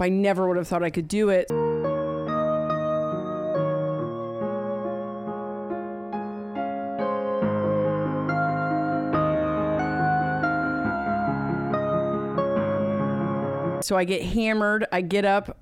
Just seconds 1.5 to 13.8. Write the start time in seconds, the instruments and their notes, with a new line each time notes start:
Already playing: upright piano D#2 D#3 A#3, soft synth lead A#4
1.84 upright piano D#3, soft synth lead C#5
2.27 upright piano A#3, soft synth lead D#5
2.69 upright piano D#3, soft synth lead D#5
3.11 upright piano F#3
3.55 upright piano D#3, soft synth lead C#5
3.98 upright piano A#2
4.41 upright piano G#3
4.84 upright piano F4
5.27 upright piano G#3
5.70 upright piano F4
6.13 upright piano G#3 G#5
6.55 upright piano C#4 F5
6.98 upright piano G#3 C#5, soft synth lead C5
7.42 upright piano G#1 G#2
7.63 upright piano D#3
7.84 upright piano G#3
8.05 upright piano C4
8.27 upright piano D#3, soft synth lead F5
8.48 upright piano C4
8.70 upright piano D#4
8.92 upright piano C4
9.13 upright piano D#2 D#3, soft synth lead D#5
9.34 upright piano D#3
9.56 upright piano G#3
9.77 upright piano C4, soft synth lead F#5
9.99 upright piano D#3
10.21 upright piano C4
10.42 upright piano D#4, soft synth lead F5
10.63 upright piano C4
10.84 upright piano C#2
11.06 upright piano G#2
11.27 upright piano C#3
11.49 upright piano F3
11.70 upright piano G#2, soft synth lead D#5
11.92 upright piano F3
12.13 upright piano G#3
12.35 upright piano F3, soft synth lead C#5
12.56 upright piano G#1 G#2
12.78 upright piano G#2
12.99 upright piano C#3
13.21 upright piano F3
13.42 upright piano G#2
13.64 upright piano F3